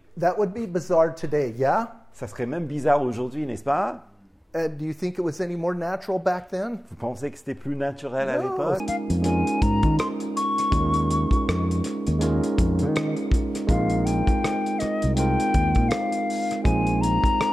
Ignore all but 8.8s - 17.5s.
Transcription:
Already playing: tine electric piano G#3 C#4 D#4 F4 A#4
8.88 flute F5, muted fingered electric bass stroke, closed hi-hat
9.10 fingered electric bass F2, closed hi-hat
9.22 tine electric piano G#3 C#4 D#4 F4 A#4, flute G#5, closed hi-hat
9.47 closed hi-hat
9.62 fingered electric bass G#2, flute A#5, kick, closed hi-hat
9.83 fingered electric bass D#3, kick, closed hi-hat
9.99 flute C6, cross-stick, closed hi-hat
10.20 closed hi-hat
10.37 flute C#6, closed hi-hat
10.58 cross-stick, closed hi-hat
10.71 fingered electric bass D#2, tine electric piano G#3 C#4 D#4 F4 G#4, kick, closed hi-hat
10.81 tine electric piano A#4
10.94 closed hi-hat
11.11 closed hi-hat
11.31 muted fingered electric bass stroke, kick, closed hi-hat
11.48 fingered electric bass F2, cross-stick, closed hi-hat
11.71 closed hi-hat
11.84 cross-stick, closed hi-hat
12.07 fingered electric bass D#2, closed hi-hat
12.19 tine electric piano G#3 C#4 D#4 F4 A#4, closed hi-hat
12.44 closed hi-hat
12.58 fingered electric bass F2, kick, closed hi-hat
12.79 fingered electric bass D#3, closed hi-hat
12.96 cross-stick, closed hi-hat
13.17 closed hi-hat
13.32 kick, closed hi-hat
13.55 cross-stick, closed hi-hat
13.67 fingered electric bass A#1, tine electric piano G#3 C4 D#4 F4 A#4, flute F5, kick, closed hi-hat
13.90 closed hi-hat
14.05 flute G5, closed hi-hat
14.27 muted fingered electric bass stroke, kick, closed hi-hat
14.44 cross-stick, closed hi-hat
14.66 closed hi-hat
14.79 flute D#5, muted fingered electric bass stroke, cross-stick, closed hi-hat
15.02 fingered electric bass C2, closed hi-hat
15.16 tine electric piano G#3 C4 D#4 F4 A#4, flute G5, closed hi-hat
15.40 closed hi-hat
15.54 fingered electric bass D#2, kick, closed hi-hat
15.75 fingered electric bass A#2, kick, closed hi-hat
15.89 flute F5, cross-stick, closed hi-hat
16.12 closed hi-hat
16.30 open hi-hat
16.51 cross-stick, closed hi-hat
16.64 fingered electric bass A#1, tine electric piano G#3 C4 D#4 F4 C5, flute G#5, kick, closed hi-hat
16.87 closed hi-hat
17.01 flute A#5, closed hi-hat
17.24 muted fingered electric bass stroke, kick, closed hi-hat
17.41 cross-stick, closed hi-hat

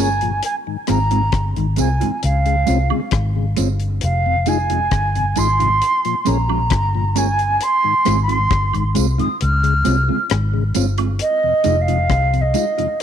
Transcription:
Already playing: fingered electric bass G1
0.00 clean electric guitar F4, flute G#5
0.21 tonewheel organ A#2 F3, closed hi-hat
0.43 flute G#5, closed hi-hat
0.67 tonewheel organ G#2 D#3
0.87 fingered electric bass G#1, clean electric guitar G#3 C4 F4, tonewheel organ G#3 C4 F4, flute A#5, cross-stick, closed hi-hat, tambourine
1.11 tonewheel organ G#2 D#3, clean electric guitar G#3 C4 F4, closed hi-hat
1.32 fingered electric bass G1, kick, cross-stick, closed hi-hat
1.56 fingered electric bass G#1, tonewheel organ G#2 D#3, closed hi-hat
1.76 fingered electric bass C2, clean electric guitar G#3 C4 F4, tonewheel organ G#3 C4 F4, flute G#5, closed hi-hat, tambourine
2.00 tonewheel organ G#2 D#3, clean electric guitar G#3 C4 F4, closed hi-hat
2.23 fingered electric bass C#2, flute F5, closed hi-hat
2.46 tonewheel organ C#3 G#3, closed hi-hat
2.66 fingered electric bass C2, clean electric guitar G#3 C4 F4, tonewheel organ C4 C#4 F4, closed hi-hat, tambourine
2.90 tonewheel organ C#3 G#3, clean electric guitar G#3 C4 F4, high woodblock
3.11 fingered electric bass G#1, kick, cross-stick, closed hi-hat
3.36 tonewheel organ C#3 G#3
3.57 fingered electric bass G1, clean electric guitar G#3 C4 F4, tonewheel organ C4 C#4 F4, closed hi-hat, tambourine
3.80 closed hi-hat
4.01 fingered electric bass F1, flute F5, closed hi-hat
4.26 tonewheel organ F2 C3
4.46 clean electric guitar G#3 D#4 F4, tonewheel organ G#3 D#4 F4, flute G#5, closed hi-hat, tambourine
4.70 tonewheel organ F2 C3, clean electric guitar G#3 D#4 F4, closed hi-hat
4.91 fingered electric bass G1, kick, cross-stick, closed hi-hat
5.15 tonewheel organ F2 C3, closed hi-hat
5.36 fingered electric bass G#1, clean electric guitar G#3 D#4 F4, tonewheel organ G#3 D#4 F4, flute C6, closed hi-hat, tambourine
5.59 tonewheel organ F2 C3, clean electric guitar G#3 D#4 F4, closed hi-hat
5.82 closed hi-hat
6.05 tonewheel organ A#2 F3, closed hi-hat
6.25 fingered electric bass A#1, clean electric guitar G#3 C#4 F4, tonewheel organ A#3 C#4 G#4, flute A#5, closed hi-hat, tambourine
6.49 tonewheel organ A#2 F3, clean electric guitar G#3 C#4 F4, high woodblock
6.70 fingered electric bass G1, kick, cross-stick, closed hi-hat
6.95 tonewheel organ A#2 F3
7.15 clean electric guitar G#3 C#4 F4, tonewheel organ A#3 C#4 G#4, flute G#5, closed hi-hat, tambourine
7.39 closed hi-hat
7.61 flute C6, closed hi-hat
7.84 tonewheel organ G#2 D#3
8.05 fingered electric bass G#1, tonewheel organ G#3 C4 F4, clean electric guitar G#3 C4 F4, cross-stick, closed hi-hat, tambourine
8.22 flute C6
8.28 tonewheel organ G#2 D#3, clean electric guitar G#3 C4 F4, closed hi-hat
8.51 fingered electric bass G1, kick, cross-stick, closed hi-hat
8.73 fingered electric bass G#1, tonewheel organ G#2 D#3, closed hi-hat, high woodblock
8.95 fingered electric bass C2, clean electric guitar G#3 C4 F4, tonewheel organ G#3 C4 F4, closed hi-hat, tambourine
9.18 tonewheel organ G#2 D#3, clean electric guitar G#3 C4 F4, flute D#6, closed hi-hat
9.41 fingered electric bass C#2, flute F6, closed hi-hat
9.63 tonewheel organ C#3 G#3, closed hi-hat
9.85 fingered electric bass C2, clean electric guitar G#3 C4 F4, tonewheel organ C4 C#4 F4, closed hi-hat, tambourine
10.08 tonewheel organ C#3 G#3, clean electric guitar G#3 C4 F4
10.30 fingered electric bass G#1, cross-stick, closed hi-hat
10.54 tonewheel organ C#3 G#3
10.75 fingered electric bass G1, clean electric guitar G#3 C4 F4, tonewheel organ C4 C#4 F4, closed hi-hat, tambourine
10.98 clean electric guitar G#3 C4 F4, closed hi-hat, high woodblock
11.19 flute D#5, closed hi-hat
11.44 tonewheel organ F2 C3
11.64 fingered electric bass F1, clean electric guitar G#3 D#4 F4, tonewheel organ G#3 D#4 F4, closed hi-hat, tambourine
11.81 flute F5
11.88 tonewheel organ F2 C3, clean electric guitar G#3 D#4 F4, closed hi-hat
12.10 fingered electric bass C2, kick, cross-stick, closed hi-hat
12.33 tonewheel organ F2 C3, closed hi-hat
12.41 flute D#5
12.54 clean electric guitar G#3 D#4 F4, tonewheel organ G#3 D#4 F4, closed hi-hat, tambourine
12.78 tonewheel organ F2 C3, clean electric guitar G#3 D#4 F4, closed hi-hat

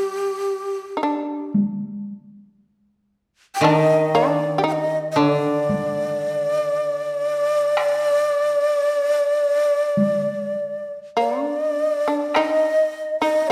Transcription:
Already playing: shamisen G3, shakuhachi G4
0.97 shamisen D#4
1.03 shamisen D4
1.54 taiko high
3.55 shakuhachi G5
3.61 koto D#3, shamisen D4, shakuhachi D#5, taiko rim
3.76 shamisen D#4
4.15 shamisen D4, shakuhachi D5
4.58 shamisen G4
4.64 shamisen D#4
4.68 shakuhachi G5
4.72 shakuhachi D#5
5.11 shakuhachi D#5
5.16 koto D3, shamisen D4, shakuhachi D5
5.69 taiko high
7.77 taiko rim
9.97 taiko high
11.17 shamisen A#3, shakuhachi D5
11.45 shamisen D4
12.08 shamisen D4
12.35 shamisen D#4, shakuhachi D#5, taiko rim
13.20 shamisen D#4, shakuhachi D#5
13.47 shakuhachi C#5

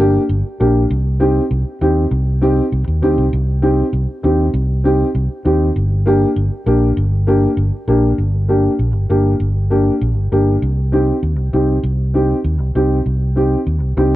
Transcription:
Already playing: fingered electric bass G1
0.00 upright piano A#3 D4 G4
0.29 fingered electric bass G1
0.59 fingered electric bass A#1, upright piano A#3 D4 G4
0.90 fingered electric bass C2
1.20 upright piano C4 D#4 G4
1.51 fingered electric bass C2
1.81 fingered electric bass D#2, upright piano C4 D#4 G4
2.11 fingered electric bass C2
2.41 upright piano C4 D#4 G4
2.72 fingered electric bass C2
2.88 fingered electric bass D#2
3.02 fingered electric bass D2, upright piano C4 D#4 G4
3.18 fingered electric bass C2
3.33 fingered electric bass C2
3.62 upright piano C4 D#4 G4
3.93 fingered electric bass C2
4.23 fingered electric bass D#2, upright piano C4 D#4 G4
4.54 fingered electric bass C2
4.84 upright piano C4 D#4 G4
5.15 fingered electric bass C2
5.45 fingered electric bass D#2, upright piano C4 D#4 G4
5.76 fingered electric bass G1
6.06 upright piano A#3 D4 G4
6.36 fingered electric bass G1
6.66 fingered electric bass A#1, upright piano A#3 D4 G4
6.97 fingered electric bass G1
7.27 upright piano A#3 D4 G4
7.57 fingered electric bass G1
7.88 fingered electric bass A#1, upright piano A#3 D4 G4
8.18 fingered electric bass G1
8.49 upright piano A#3 D4 G4
8.79 fingered electric bass A#1
8.94 fingered electric bass G1
9.09 fingered electric bass G1, upright piano A#3 D4 G4
9.40 fingered electric bass G1
9.70 upright piano A#3 D4 G4
10.01 fingered electric bass A#1
10.16 fingered electric bass G1
10.31 fingered electric bass G1, upright piano A#3 D4 G4
10.62 fingered electric bass C2
10.92 upright piano C4 D#4 G4
11.23 fingered electric bass D#2
11.38 fingered electric bass C2
11.53 fingered electric bass C2, upright piano C4 D#4 G4
11.84 fingered electric bass C2
12.14 upright piano C4 D#4 G4
12.45 fingered electric bass D#2
12.60 fingered electric bass C2
12.75 fingered electric bass C2, upright piano C4 D#4 G4
13.06 fingered electric bass C2
13.36 upright piano C4 D#4 G4
13.67 fingered electric bass D#2
13.82 fingered electric bass C2
13.97 fingered electric bass C2, upright piano C4 D#4 G4

